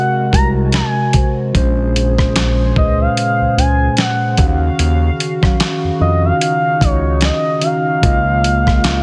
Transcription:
0.00 0.31 C3 loud
0.00 1.51 C3 medium
0.00 0.33 G#3 loud
0.00 1.51 G#3 medium
0.00 0.34 F#4 loud
0.00 1.51 F#4 medium
0.00 0.35 A#4 loud
0.00 0.33 F#5 loud
0.31 0.82 C2 medium
0.31 0.95 C3 medium
0.31 0.96 G#3 medium
0.31 0.96 F#4 medium
0.31 0.97 A#4 medium
0.31 0.48 A#5 loud
0.31 kick medium
0.31 closed hi-hat medium
0.72 1.34 G#5 medium
0.72 snare loud
0.72 closed hi-hat medium
1.13 1.45 C3 medium
1.13 1.46 G#3 medium
1.13 1.46 F#4 medium
1.13 kick medium
1.13 closed hi-hat medium
1.17 1.47 C5 medium
1.53 2.72 A#1 loud
1.53 1.99 A#2 loud
1.53 7.99 C#3 medium
1.53 2.00 G#3 loud
1.53 2.01 C#4 loud
1.53 4.36 G#4 medium
1.53 4.35 C5 medium
1.53 2.01 C5 loud
1.53 kick loud
1.53 closed hi-hat medium
1.96 closed hi-hat medium
2.18 2.62 A#2 medium
2.18 2.63 G#3 medium
2.18 2.64 C#4 medium
2.18 2.64 C5 medium
2.18 kick loud
2.18 cross-stick medium
2.36 snare loud
2.36 closed hi-hat medium
2.75 3.07 C#2 medium
2.75 3.38 A#2 medium
2.75 3.39 G#3 medium
2.75 3.40 C#4 medium
2.75 2.99 D#5 medium
2.75 kick medium
2.79 2.85 B4 medium
2.85 3.44 C5 medium
3.01 3.16 F5 medium
3.17 3.55 F5 loud
3.17 closed hi-hat medium
3.41 3.47 C#2 soft
3.56 3.89 C#2 medium
3.56 4.37 A#2 medium
3.56 4.38 G#3 medium
3.56 4.37 C#4 medium
3.56 4.39 C5 medium
3.56 3.95 G#5 loud
3.56 closed hi-hat medium
3.97 4.58 F#5 loud
3.97 snare loud
3.97 closed hi-hat medium
4.37 4.70 D#2 loud
4.37 5.19 D#3 medium
4.37 5.19 C#4 medium
4.37 7.99 F#4 medium
4.37 5.20 F#4 medium
4.37 5.99 F5 medium
4.37 kick loud
4.37 closed hi-hat medium
4.41 5.21 F5 medium
4.79 5.10 D#2 loud
4.79 closed hi-hat medium
5.20 closed hi-hat medium
5.42 5.56 F#2 medium
5.42 5.86 D#3 medium
5.42 5.87 C#4 medium
5.42 5.88 F#4 medium
5.42 kick loud
5.42 cross-stick medium
5.46 5.89 F5 medium
5.60 snare loud
5.60 closed hi-hat medium
5.84 5.91 F2 medium
5.99 6.32 F2 medium
5.99 6.63 D#3 medium
5.99 6.63 C#4 medium
5.99 8.01 D#4 medium
5.99 6.09 F4 medium
5.99 6.23 D#5 loud
6.03 6.65 F5 medium
6.08 6.67 F#4 medium
6.25 6.40 F5 loud
6.41 6.85 F5 loud
6.41 closed hi-hat medium
6.80 7.31 C#2 medium
6.80 7.44 D#3 medium
6.80 7.44 C#4 medium
6.80 7.45 F#4 medium
6.80 7.25 C#5 medium
6.80 kick medium
6.80 closed hi-hat medium
6.84 7.46 D#5 medium
7.21 7.63 D#5 loud
7.21 snare loud
7.21 closed hi-hat medium
7.61 7.94 D#3 medium
7.61 7.94 C#4 medium
7.61 7.95 F#4 medium
7.61 9.03 F5 loud
7.61 closed hi-hat medium
7.66 7.96 F5 medium
8.01 9.03 C#2 loud
8.01 8.48 C#3 loud
8.01 9.03 D#3 medium
8.01 9.03 A#3 medium
8.01 8.48 A#3 medium
8.01 9.03 F4 medium
8.01 8.49 F4 medium
8.01 8.50 D#5 loud
8.01 kick loud
8.01 closed hi-hat medium
8.44 closed hi-hat medium
8.66 9.03 C#3 medium
8.66 9.03 A#3 medium
8.66 9.03 F4 medium
8.66 9.03 F5 medium
8.66 kick loud
8.66 cross-stick medium
8.84 snare loud
8.84 closed hi-hat medium

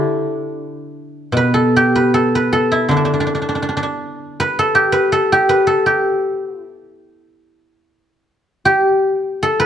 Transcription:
0.00 2.12 D3 soft
0.00 2.64 D4 medium
0.00 2.26 E4 medium
0.00 1.76 G4 medium
0.00 1.46 A4 medium
0.00 1.13 B4 medium
1.32 2.90 B2 soft
1.37 1.95 B4 medium
1.54 2.14 A4 medium
1.76 4.12 G4 medium
1.96 2.35 B4 medium
2.14 2.52 A4 medium
2.35 4.39 B4 medium
2.53 4.58 A4 medium
2.72 5.32 E4 medium
2.89 5.11 D3 medium
2.89 2.96 D4 medium
2.97 3.04 D4 soft
3.05 3.13 D4 medium
3.14 3.20 D4 soft
3.20 3.26 D4 medium
3.27 3.34 D4 soft
3.35 3.41 D4 soft
3.42 3.48 D4 soft
3.49 3.55 D4 soft
3.55 3.62 D4 soft
3.62 3.68 D4 soft
3.69 3.76 D4 soft
3.77 3.82 D4 medium
3.83 6.63 D4 soft
4.40 4.92 B4 medium
4.59 5.12 A4 medium
4.75 5.32 G4 medium
4.92 5.49 B4 medium
5.12 5.67 A4 medium
5.32 5.86 G4 medium
5.49 7.53 B4 medium
5.67 7.86 A4 medium
5.86 6.64 G4 medium
6.64 8.21 E4 medium
8.65 9.65 G4 medium
9.43 9.65 A4 medium
9.60 9.65 B4 medium

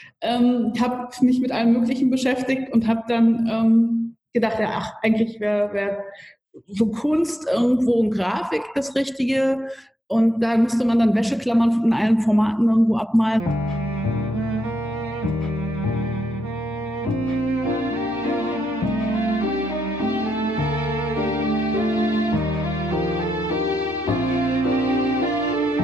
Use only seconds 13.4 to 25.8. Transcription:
13.46 15.19 D2 soft
13.46 14.32 G3 medium
14.04 15.23 A#2 soft
14.33 14.65 A3 medium
14.63 15.24 A#3 medium
15.22 17.01 D#2 soft
15.22 16.44 G3 medium
15.84 17.05 A#2 soft
16.45 17.06 A#3 soft
17.04 17.63 A#1 soft
17.04 17.92 C4 medium
17.64 18.19 C4 soft
17.64 18.19 D4 soft
17.64 17.92 F4 soft
17.64 18.20 A#4 soft
17.93 18.84 A#3 medium
17.93 18.23 G4 soft
18.24 18.78 C4 soft
18.24 18.78 D4 soft
18.24 18.53 F4 soft
18.24 18.79 A#4 soft
18.53 18.82 D4 soft
18.82 19.39 C2 soft
18.82 19.42 A3 medium
18.82 19.11 D#4 soft
19.11 19.41 F4 soft
19.40 20.01 G3 medium
19.40 19.96 C4 soft
19.40 19.97 D#4 soft
19.40 19.70 G4 soft
19.40 19.97 G4 soft
19.70 19.99 D#4 soft
19.98 20.58 A3 medium
19.98 20.53 C4 soft
19.98 20.54 D#4 soft
19.98 20.28 G4 soft
19.98 20.54 G4 soft
20.27 21.15 A4 soft
20.57 21.14 D2 soft
20.57 21.44 A#3 medium
21.16 21.70 A3 soft
21.16 21.70 D4 soft
21.16 21.70 G4 soft
21.16 21.73 G4 soft
21.45 22.35 A3 medium
21.73 22.28 A3 soft
21.73 22.28 D4 soft
21.73 22.33 F4 medium
21.73 22.28 G4 soft
22.32 22.89 D#2 soft
22.32 22.92 G3 medium
22.32 22.62 D#4 soft
22.63 22.91 F4 soft
22.90 23.48 F3 medium
22.90 23.45 D#4 soft
22.90 23.45 F4 soft
22.90 23.19 G4 soft
22.90 23.45 A#4 soft
23.21 23.49 A4 medium
23.49 24.03 D#4 soft
23.49 24.03 F4 soft
23.49 24.06 G4 medium
23.49 24.03 A#4 soft
24.06 24.63 A#1 medium
24.06 25.23 C4 medium
24.06 24.64 F4 medium
24.64 25.17 D4 soft
24.64 25.18 F4 soft
24.64 25.20 G4 medium
24.64 25.18 A#4 soft
25.21 25.74 D4 soft
25.21 25.80 D4 medium
25.21 25.50 F4 medium
25.21 25.75 F4 soft
25.21 25.75 A#4 soft
25.51 25.79 A4 medium
25.79 25.84 C2 medium
25.79 25.84 D#4 medium
25.79 25.84 G4 soft

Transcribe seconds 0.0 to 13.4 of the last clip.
ähm, habe mich mit allem Möglichen beschäftigt und habe dann ähm, gedacht, ja, ach, eigentlich wäre wär so Kunst irgendwo und Grafik das Richtige. Und da müsste man dann Wäscheklammern in allen Formaten irgendwo abmalen.